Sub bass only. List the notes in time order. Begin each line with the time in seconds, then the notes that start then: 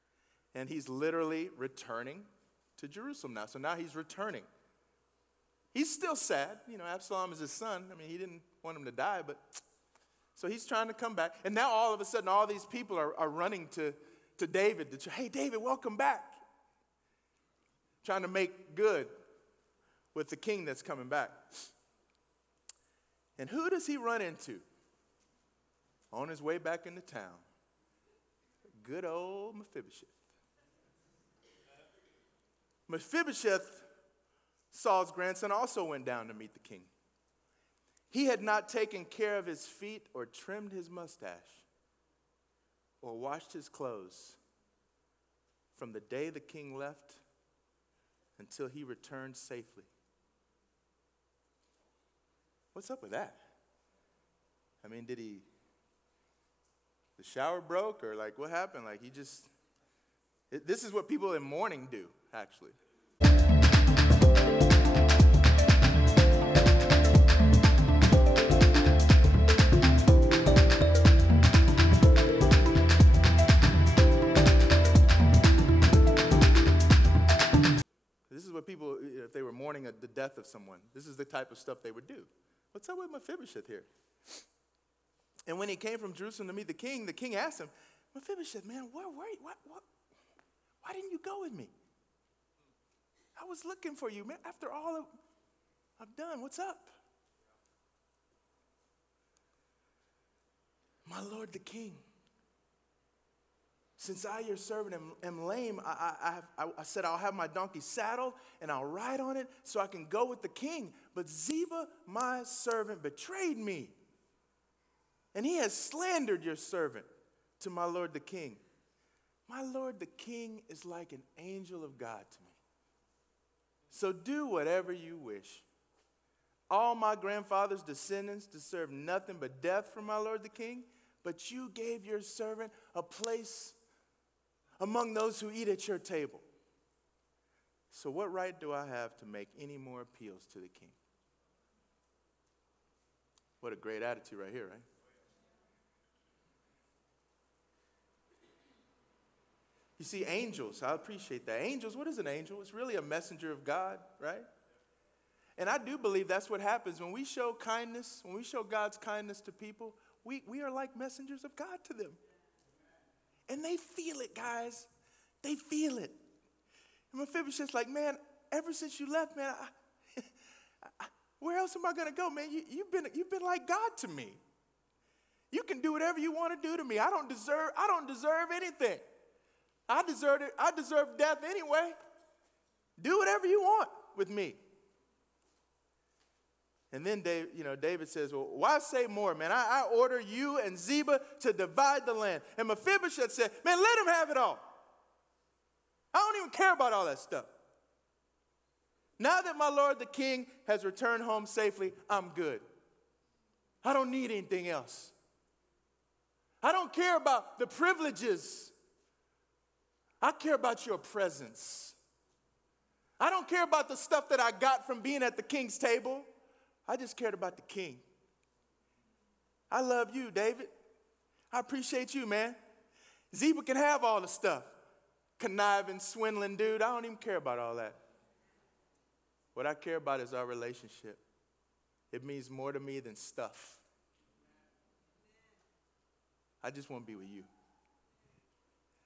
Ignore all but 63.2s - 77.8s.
Already playing: D2
63.39 D2
63.73 D2
63.98 D2
64.22 D2
64.61 A1
64.96 D2
65.34 D2
65.68 D2
65.93 D2
66.17 D2
66.56 A1
66.91 D2
67.29 D2
67.64 D2
67.88 D2
68.13 D2
68.51 A1
68.86 D2
69.24 D2
69.59 D2
69.84 D2
70.08 E2
70.46 A#1
70.81 E2
71.19 E2
71.54 E2
71.78 E2
72.03 E2
72.41 A#1
72.76 E2
73.14 E2
73.49 E2
73.74 E2
73.98 E2
74.37 A#1
74.71 E2
75.10 E2
75.44 E2
75.69 E2
75.93 E2
76.32 A#1
76.67 E2
77.05 E2